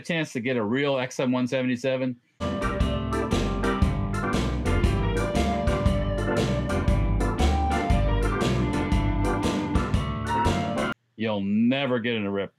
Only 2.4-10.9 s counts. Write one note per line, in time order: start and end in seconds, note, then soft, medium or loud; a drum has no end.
2.40 2.52 E2 medium
2.40 2.58 C3 medium
2.40 2.59 G3 medium
2.40 2.94 D5 medium
2.61 2.75 A#1 medium
2.61 2.79 C3 medium
2.61 2.79 G3 medium
2.61 2.71 D4 medium
2.61 2.71 E4 medium
2.61 2.71 G4 medium
2.61 2.72 A#4 medium
2.61 closed hi-hat medium
2.80 3.15 C2 medium
2.80 3.28 C3 medium
2.80 3.28 A3 medium
2.80 kick medium
2.80 closed hi-hat medium
3.11 3.22 D4 medium
3.11 3.22 E4 medium
3.11 3.22 G4 medium
3.11 3.22 A4 medium
3.11 closed hi-hat medium
3.31 3.67 F#1 medium
3.31 3.61 C3 medium
3.31 3.61 G3 medium
3.31 snare loud
3.31 closed hi-hat medium
3.62 3.80 C3 medium
3.62 3.81 G3 medium
3.62 3.73 D4 medium
3.62 3.73 E4 medium
3.62 3.73 G4 medium
3.62 3.73 A#4 loud
3.62 closed hi-hat medium
3.82 4.17 G1 medium
3.82 4.30 G2 medium
3.82 4.30 D3 medium
3.82 kick loud
3.82 closed hi-hat medium
4.13 4.19 F4 medium
4.13 4.19 A4 medium
4.13 closed hi-hat medium
4.23 4.33 B3 medium
4.23 4.33 D4 medium
4.23 4.33 F4 medium
4.23 4.34 G4 medium
4.33 4.55 B1 medium
4.33 4.62 G2 medium
4.33 4.63 D3 medium
4.33 snare loud
4.33 closed hi-hat medium
4.65 4.78 F1 medium
4.65 4.81 G2 medium
4.65 4.83 D3 medium
4.65 4.75 B3 medium
4.65 4.75 D4 medium
4.65 4.75 F4 medium
4.65 4.84 F4 loud
4.65 4.75 A4 medium
4.65 closed hi-hat medium
4.82 5.19 G1 medium
4.82 5.31 G2 medium
4.82 5.31 E3 medium
4.82 5.02 G4 medium
4.82 kick loud
4.82 closed hi-hat medium
5.03 5.19 A#4 medium
5.15 5.26 B3 medium
5.15 5.26 D4 medium
5.15 5.26 F4 medium
5.15 5.26 G4 medium
5.15 closed hi-hat medium
5.20 5.36 D5 medium
5.34 5.70 D2 medium
5.34 5.64 G2 medium
5.34 5.64 D3 loud
5.34 5.52 F5 medium
5.34 snare loud
5.34 closed hi-hat medium
5.53 7.02 D5 medium
5.67 5.84 G2 medium
5.67 5.85 D3 medium
5.67 5.77 B3 medium
5.67 5.77 D4 medium
5.67 5.77 F4 medium
5.67 5.77 G4 medium
5.67 kick medium
5.67 snare soft
5.67 closed hi-hat medium
5.85 6.21 G1 medium
5.85 6.33 G2 medium
5.85 6.34 D3 medium
5.85 kick loud
5.85 closed hi-hat medium
6.18 6.23 F4 medium
6.18 6.23 A4 medium
6.18 closed hi-hat soft
6.27 6.37 B3 medium
6.27 6.37 D4 medium
6.27 6.37 F4 medium
6.27 6.37 A4 medium
6.36 6.59 B1 medium
6.36 6.66 G2 medium
6.36 6.67 D3 loud
6.36 snare loud
6.36 closed hi-hat medium
6.69 6.82 F1 medium
6.69 6.86 G2 medium
6.69 6.86 D3 medium
6.69 6.79 B3 medium
6.69 6.79 D4 medium
6.69 6.79 F4 medium
6.69 6.79 G4 medium
6.69 closed hi-hat medium
6.88 7.23 G1 medium
6.88 7.35 G2 medium
6.88 7.36 E3 medium
6.88 kick loud
6.88 closed hi-hat medium
7.20 7.30 B3 medium
7.20 7.30 D4 medium
7.20 7.30 F4 medium
7.20 7.30 A4 loud
7.20 closed hi-hat medium
7.38 7.74 D2 medium
7.38 7.68 G2 medium
7.38 7.68 D3 loud
7.38 7.72 G5 medium
7.38 snare loud
7.38 closed hi-hat medium
7.70 7.88 G2 medium
7.70 7.88 D3 medium
7.70 7.80 B3 medium
7.70 7.80 D4 medium
7.70 7.81 F4 medium
7.70 7.81 A4 medium
7.70 7.90 F5 medium
7.70 snare soft
7.70 closed hi-hat medium
7.90 8.25 G1 medium
7.90 8.37 G2 medium
7.90 8.38 D3 loud
7.90 8.07 D5 medium
7.90 kick loud
7.90 closed hi-hat medium
8.08 8.24 A#4 medium
8.22 8.27 F4 medium
8.22 8.27 A4 medium
8.22 closed hi-hat medium
8.27 8.41 G4 medium
8.31 8.41 B3 medium
8.31 8.41 D4 medium
8.31 8.41 F4 medium
8.31 8.41 G4 medium
8.40 8.63 B1 loud
8.40 8.70 G2 medium
8.40 8.70 D3 medium
8.40 8.58 F4 loud
8.40 snare loud
8.40 closed hi-hat medium
8.60 8.76 D4 medium
8.73 8.86 F1 medium
8.73 8.90 G2 medium
8.73 8.90 D3 medium
8.73 8.82 B3 medium
8.73 8.83 D4 medium
8.73 8.83 F4 medium
8.73 8.83 A4 medium
8.73 closed hi-hat medium
8.77 9.75 D4 medium
8.92 9.26 G1 medium
8.92 9.39 G2 medium
8.92 9.39 E3 medium
8.92 kick loud
8.92 closed hi-hat medium
9.23 9.33 B3 medium
9.23 9.33 D4 medium
9.23 9.34 F4 medium
9.23 9.34 G4 medium
9.23 closed hi-hat medium
9.42 9.78 E2 medium
9.42 9.72 G2 medium
9.42 9.72 D3 loud
9.42 snare loud
9.42 closed hi-hat medium
9.74 9.91 G2 medium
9.74 9.92 D3 medium
9.74 9.84 B3 medium
9.74 9.84 D4 medium
9.74 9.85 F4 medium
9.74 9.85 A4 medium
9.74 kick medium
9.74 snare soft
9.74 closed hi-hat medium
9.93 10.29 D2 medium
9.93 10.41 D3 medium
9.93 10.41 A3 medium
9.93 kick loud
9.93 closed hi-hat medium
10.25 10.30 F#4 medium
10.25 10.31 A4 medium
10.25 closed hi-hat medium
10.30 10.45 A#5 medium
10.34 10.44 C4 medium
10.34 10.44 E4 medium
10.34 10.45 F#4 medium
10.34 10.45 A4 medium
10.45 10.67 F#2 medium
10.45 10.74 D3 medium
10.45 10.74 A3 medium
10.45 10.65 F5 medium
10.45 snare loud
10.45 closed hi-hat medium
10.65 10.82 D5 medium
10.76 10.90 C2 medium
10.76 10.93 D3 medium
10.76 10.93 A3 medium
10.76 10.86 C4 medium
10.76 10.86 E4 medium
10.76 10.86 F#4 medium
10.76 10.87 C5 medium
10.76 closed hi-hat medium
10.82 10.93 F5 medium